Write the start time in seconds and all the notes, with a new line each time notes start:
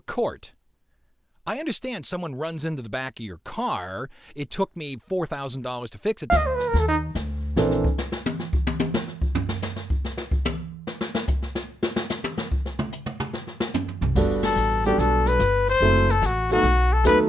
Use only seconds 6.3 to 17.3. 6.31 D2, kick, snare, hi-hat pedal
6.37 D#5
6.46 C5
6.55 B4
6.60 snare
6.68 A#4
6.74 D#2, brush sweep, kick, snare
6.79 A4
6.88 D#4
7.15 D2, kick, snare, hi-hat pedal
7.56 A#1 E3 A#3 C4 D4 A4, snare
7.71 snare
7.84 kick
7.98 snare, hi-hat pedal
8.12 snare
8.26 high tom
8.39 snare
8.53 kick
8.67 high tom
8.79 hi-hat pedal, high tom
8.94 snare
9.08 snare
9.22 kick
9.35 floor tom
9.49 snare
9.62 snare, hi-hat pedal
9.76 snare
9.90 kick
10.04 snare
10.18 snare
10.31 kick
10.45 hi-hat pedal, high tom
10.87 snare
11.01 snare
11.15 snare
11.27 kick, hi-hat pedal
11.42 snare
11.55 snare
11.83 snare
11.96 snare
12.10 snare, hi-hat pedal
12.24 high tom
12.37 snare
12.52 kick
12.66 snare
12.79 mid tom
12.92 hi-hat pedal
13.06 mid tom
13.20 mid tom
13.33 snare
13.47 snare
13.60 snare
13.74 floor tom, hi-hat pedal
13.88 floor tom
14.01 C2, floor tom
14.15 G1 G3 B3 D4 F#4 A4, brush sweep, kick, snare, crash
14.42 A4, snare, ride
14.56 A1, hi-hat pedal
14.84 G3 B3 D4 F#4 G4 A4, snare
14.98 B1 A4, brush sweep, kick, snare
15.26 B4, snare
15.39 G1, kick, snare, hi-hat pedal
15.68 C5, snare
15.80 F#1 F#3 A3 C4 E4 A4, brush sweep, kick, snare
15.96 snare
16.09 A4, snare
16.22 A1, kick, snare, hi-hat pedal
16.26 F#4
16.49 F#3 A3 B3 D#4 F#4 A4, snare
16.63 B1, brush sweep, snare
16.93 A4
17.04 D#2 F#3 A3 B3 D#4 A4 B4, kick, snare, hi-hat pedal